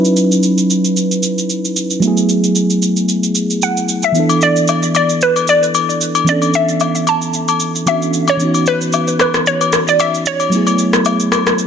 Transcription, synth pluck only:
3.63 F#5
4.04 E5
4.43 D5
4.96 D5
5.23 B4
5.49 D5
6.29 D5
6.55 E5
7.09 A5
7.88 E5
8.29 C#5
8.68 B4
9.21 B4
9.47 C#5
9.89 D5
10.00 E5
10.27 C#5

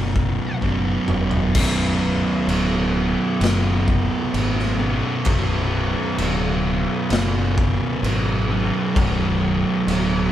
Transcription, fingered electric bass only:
Already playing: F#1
0.62 F#1
1.08 E1
1.55 B0
2.47 D1
3.40 F#1
4.34 G#1
5.26 B0
6.18 D1
7.10 F#1
8.02 G#1
8.96 B0
9.87 D1

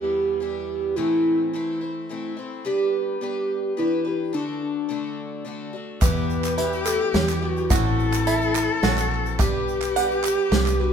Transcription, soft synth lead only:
Already playing: G4
0.41 G4
0.96 E4
1.52 E4
2.65 G4
3.22 G4
3.78 E4
4.34 D4
4.62 D4
6.01 B4
6.57 B4
6.85 A4
7.14 G4
7.42 F#4
7.70 E4
7.99 E4
9.40 G4
9.97 G4
10.81 F#4

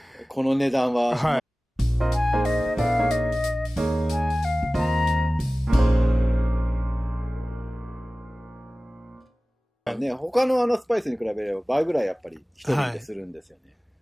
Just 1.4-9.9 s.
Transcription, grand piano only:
2.00 C4 F4 A#4 D#5
2.33 A#3 D#4 G#4 C5
2.78 B3 E4 A4 D5
2.99 A#3 D#4 G#4 C#5
3.77 A#3 D#4 G#4 C#5
4.74 C4 F4 A#4 D#5
5.67 A#2 A#3
5.72 C#4 D#4
5.76 G#4 C5

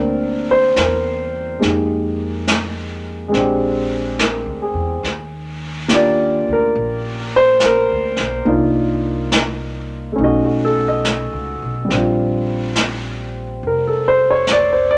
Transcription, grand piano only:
Already playing: G3 A#3 C4 D4 F4 A#4 D5
0.51 C5
0.80 A#4
1.59 G#3 A#3 D#4 G4
3.28 G#3 C4
3.36 D4 G4
4.20 A#4
4.62 G#4
5.88 A#3 D4 F4 G4
5.95 D5
6.53 A#4
7.36 C5
7.65 A#4
8.45 A#3 D4 D#4 F4
10.12 A3 C#4
10.20 D#4 F#4
10.24 D#5
10.44 F#4
10.65 A4
10.88 D#5
11.85 G3 C4
11.93 D4 F4
13.67 A#4
13.87 A4
14.08 C5
14.31 C#5
14.51 D5
14.73 C5
14.91 D5

